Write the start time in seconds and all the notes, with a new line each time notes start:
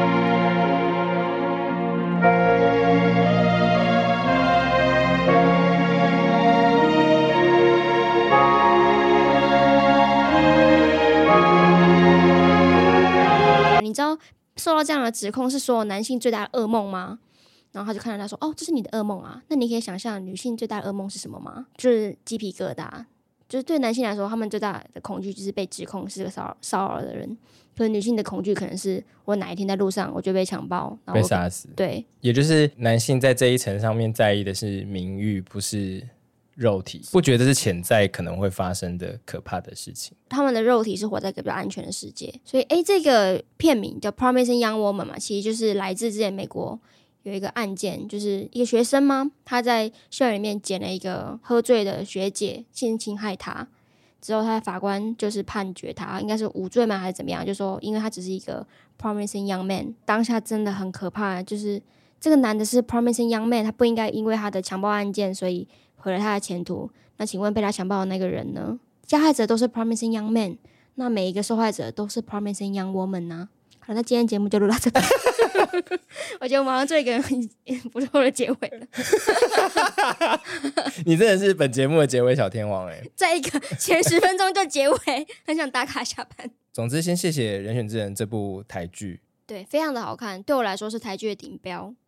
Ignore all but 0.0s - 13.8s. Already playing: A#2 F3 C#4 F4 A#4
0.06 A#3 A#4
0.33 F3 C#5
0.61 C#3 A#4
0.88 F3 C#5
1.15 A#3 A#4
1.42 C#4
1.69 F3 A#3
1.95 F3 C#4
2.16 D#4
2.22 A#1 A#2 F3 C#4 A#4 C#5 F5
2.48 F3
2.99 F4
3.24 A#3 A#4 D#5 F5
3.51 F4
3.76 C#5 F5
4.02 A#5
4.26 C2 C4 C5 D#5 F5
4.52 A#4
4.76 F4 D#5
5.02 F3
5.27 C#2 C#3 F3 C#4 A#4 C#5 F5
5.52 C#4
5.77 A#3 F5
6.02 F4
6.27 A#4 F5 A#5
6.53 F4
6.78 D#4 D#5 F5
7.04 A#5
7.29 F4 A#4 C#5 F5
7.54 A#4
7.79 F4
8.04 C#4
8.30 C#2 C#3 F3 F4 G#4 C#5 G#5
8.55 C#4
8.80 G#3 G#4
9.05 G#4
9.28 C#4 C#5 F5
9.53 G#4
9.77 F5 G#5
10.02 C#6
10.27 D#2 D#4 C5 D#5 G#5
10.53 C#5
10.78 G#4 A#4
11.03 C#4
11.26 F2 F3 G#3 F4 G#4 C#5 G#5
11.51 F4
11.76 G#3 A#5
12.00 G#4
12.23 G#4 C#5 G#5
12.48 G#4
12.72 F#4 A#4 G#5
12.96 C#6
13.19 D#2 G#4 C5 F5 G#5
13.24 G#4
13.45 C#5
13.70 G#4 F#5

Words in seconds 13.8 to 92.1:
你知道？”受到这样的指控是所有男性最大的噩梦吗？然后他就看到他说：“哦，这是你的噩梦啊！那你可以想象女性最大的噩梦是什么吗？就是鸡皮疙瘩。就是对男性来说，他们最大的恐惧就是被指控是个骚扰骚扰的人。可是女性的恐惧可能是我哪一天在路上我就被强暴，然后被杀死。对，也就是男性在这一层上面在意的是名誉，不是。”肉体不觉得是潜在可能会发生的可怕的事情。他们的肉体是活在一个比较安全的世界，所以诶，这个片名叫《Promising Young Woman》嘛，其实就是来自之前美国 有一个案件，就是一个学生吗，他在校园里面捡了一个喝醉的学姐性侵害他，之后他的法官就是判决他应该是无罪吗还是怎么样？就说因为他只是一个 Promising Young Man，当下真的很可怕，就是 这个男的是 Promising Young Man，他不应该因为他的强暴案件所以。毁了他的前途。那请问被他强暴的那个人呢？加害者都是 promising young man，那每一个受害者都是 promising young woman 呢？好，那今天节目就录到这里。我觉得我们好像做一个不错的结尾了。你真的是本节目的结尾小天王哎！在一个前十分钟就结尾，很想打卡下班。总之，先谢谢《人选之人》这部台剧，对，非常的好看，对我来说是台剧的顶标，